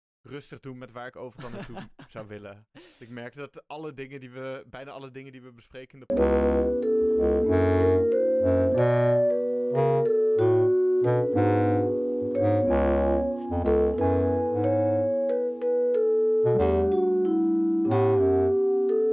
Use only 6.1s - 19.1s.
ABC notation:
X:1
M:4/4
L:1/16
Q:"Swing 16ths" 1/4=92
K:F#m
V:1 name="Vibraphone"
B4 A6 ^A2 ^B4 | d3 B3 ^A2 =A2 F4 B2- | B6 c6 z2 A2 | B4 c4 B2 B2 A4 |
=G2 F2 E4 G6 A2 |]
V:2 name="Tine electric piano"
[B,CE=G]8 [^A,DEF]8 | [B,Fd]12- [B,Fd]2 [CDFA]2 | [B,DFG]8 [B,C^Eg]8 | [B,EAg]16 |
[=G,A,Df]8 [B,C=Gf]8 |]
V:3 name="Bass clarinet" clef=bass
C,,4 z C,, C,,2 F,,4 z2 F,,2 | B,,3 z3 C,2 z2 A,,2 z2 B,, z | G,,4 z G,, G,,2 C,,4 z ^E,, C,,2 | F,,3 G,,4 z8 B,, |
E,,2 z6 A,,2 F,,2 z4 |]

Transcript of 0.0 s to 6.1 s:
rustig doen met waar ik overal naartoe zou willen. Ik merk dat alle dingen die we, bijna alle dingen die we bespreken in de